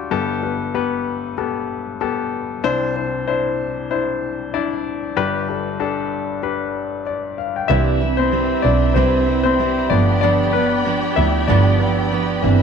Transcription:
0.00 0.13 D4 medium
0.00 0.13 F4 medium
0.00 0.13 F#4 medium
0.00 0.11 G4 medium
0.00 0.11 A4 medium
0.11 2.60 G1 medium
0.11 2.60 G2 medium
0.11 0.40 B3 medium
0.11 0.40 G4 medium
0.11 0.41 A4 loud
0.43 0.72 B3 medium
0.43 0.72 G4 medium
0.43 0.72 B4 medium
0.74 1.33 B3 medium
0.74 1.33 G4 medium
0.74 1.33 B4 medium
1.38 1.96 B3 medium
1.38 1.96 G4 medium
1.38 1.96 A4 medium
2.01 2.59 B3 medium
2.01 2.59 G4 medium
2.01 2.60 A4 medium
2.64 5.13 C2 medium
2.64 5.13 C3 medium
2.64 2.93 D4 medium
2.64 2.93 E4 medium
2.64 2.93 C5 loud
2.96 3.25 D4 medium
2.96 3.25 E4 soft
2.96 3.25 C5 medium
3.27 3.86 D4 medium
3.27 3.86 E4 medium
3.27 3.86 C5 medium
3.91 4.49 D4 medium
3.91 4.49 E4 medium
3.91 4.49 C5 medium
4.54 5.12 D4 medium
4.54 5.12 E4 medium
4.54 5.12 D5 medium
5.16 7.66 G1 medium
5.16 7.66 G2 medium
5.16 5.46 D4 medium
5.16 5.46 G4 medium
5.16 5.46 B4 loud
5.48 5.78 D4 medium
5.48 5.78 G4 medium
5.48 5.78 A4 medium
5.80 6.38 D4 medium
5.80 6.39 G4 medium
5.80 6.39 A4 medium
6.43 7.02 D4 medium
6.43 7.02 G4 medium
6.43 7.02 B4 medium
7.07 7.37 D5 medium
7.38 7.55 F5 medium
7.56 7.86 G5 soft
7.68 8.47 C2 medium
7.68 8.01 C3 medium
7.68 8.60 E3 soft
7.68 8.01 G3 medium
7.68 9.89 C4 medium
7.68 8.02 C4 medium
7.68 8.61 D4 medium
7.68 8.16 E4 medium
7.68 8.01 E4 medium
7.68 12.62 G4 medium
7.68 8.61 B4 soft
7.68 7.99 B4 medium
7.68 8.15 E5 medium
7.68 9.89 E5 medium
7.68 12.62 B5 medium
8.00 8.32 C4 soft
8.00 8.33 E4 medium
8.00 8.32 B4 medium
8.17 8.62 C4 medium
8.17 8.65 C5 medium
8.32 8.64 G3 medium
8.32 8.65 C4 medium
8.32 8.64 E4 medium
8.32 8.63 B4 medium
8.62 8.94 B1 medium
8.62 8.94 D4 medium
8.62 8.96 E4 soft
8.62 8.96 B4 soft
8.62 8.93 D5 medium
8.66 8.95 C4 soft
8.94 9.87 C2 medium
8.94 9.27 C3 medium
8.94 9.28 G3 medium
8.94 9.42 C4 medium
8.94 9.28 C4 medium
8.94 9.28 E4 medium
8.94 9.26 B4 medium
8.94 9.42 C5 medium
9.27 9.59 C4 soft
9.27 9.59 E4 medium
9.27 9.59 B4 medium
9.43 9.88 C4 medium
9.43 9.91 C5 medium
9.59 9.91 G3 medium
9.59 9.91 C4 medium
9.59 9.91 E4 medium
9.59 9.89 B4 medium
9.90 10.99 G1 medium
9.90 11.47 F3 medium
9.90 10.22 F3 soft
9.90 11.47 A3 soft
9.90 10.53 B3 medium
9.90 10.22 B3 medium
9.90 10.23 D4 medium
9.90 10.21 D4 medium
9.90 10.22 B4 medium
9.90 10.19 D5 medium
9.90 12.41 D5 medium
9.90 12.41 G5 medium
10.21 10.54 G2 medium
10.21 10.54 D3 medium
10.21 10.54 F3 medium
10.21 10.55 B3 medium
10.21 10.52 D4 medium
10.21 10.54 D4 medium
10.21 10.53 B4 medium
10.21 10.54 D5 medium
10.53 10.84 F3 soft
10.53 11.13 B3 medium
10.53 10.85 B3 medium
10.53 10.86 D4 medium
10.53 11.13 B4 medium
10.53 10.86 B4 medium
10.85 11.17 F3 medium
10.85 11.17 B3 medium
10.85 11.17 D4 medium
10.85 11.15 B4 medium
11.16 11.48 D2 medium
11.16 11.48 F3 soft
11.16 11.48 B3 medium
11.16 11.49 D4 medium
11.16 11.47 E4 medium
11.16 11.48 B4 medium
11.16 11.49 E5 medium
11.48 12.39 G1 medium
11.48 11.80 G2 medium
11.48 11.80 D3 medium
11.48 11.77 F3 soft
11.48 11.81 F3 medium
11.48 11.77 A3 soft
11.48 11.77 B3 medium
11.48 11.80 B3 medium
11.48 12.40 D4 medium
11.48 11.79 D4 loud
11.48 11.79 B4 loud
11.48 12.39 D5 medium
11.80 12.10 F3 soft
11.80 12.11 B3 medium
11.80 12.12 D4 medium
11.80 12.12 B4 medium
12.11 12.43 F3 medium
12.11 12.44 B3 medium
12.11 12.43 D4 medium
12.11 12.41 B4 medium
12.42 12.62 G1 medium
12.42 12.62 E3 medium
12.42 12.62 G3 soft
12.42 12.62 C4 medium
12.42 12.62 C4 soft
12.42 12.62 D4 medium
12.42 12.62 E4 medium
12.42 12.62 B4 medium
12.42 12.62 B4 soft
12.42 12.62 E5 medium

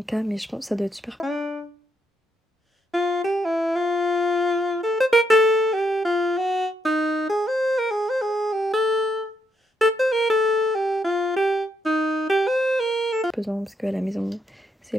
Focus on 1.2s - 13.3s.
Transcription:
1.23 1.63 D4 medium
2.94 3.22 F4 medium
3.24 3.46 G4 medium
3.45 3.77 E4 medium
3.75 4.80 F4 medium
4.83 4.99 A4 medium
5.00 5.05 C5 medium
5.12 5.20 A#4 loud
5.30 5.75 A4 loud
5.73 6.04 G4 medium
6.05 6.39 F4 medium
6.37 6.67 F#4 medium
6.85 7.25 D#4 medium
7.29 7.49 G#4 medium
7.48 7.80 C5 medium
7.78 7.92 A#4 medium
7.91 8.11 G#4 medium
8.09 8.23 C5 medium
8.22 8.54 G#4 medium
8.53 8.71 G4 medium
8.73 9.31 A4 medium
9.81 9.89 A4 medium
9.99 10.13 C5 medium
10.12 10.29 A#4 loud
10.30 10.76 A4 loud
10.75 11.04 G4 medium
11.04 11.32 F4 medium
11.36 11.64 G4 medium
11.86 12.25 D#4 medium
12.29 12.49 G4 medium
12.47 12.81 C5 medium
12.80 13.14 A#4 medium
13.12 13.22 A4 medium
13.23 13.30 F4 medium

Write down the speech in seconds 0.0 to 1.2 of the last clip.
cas, mais je pense que ça doit être super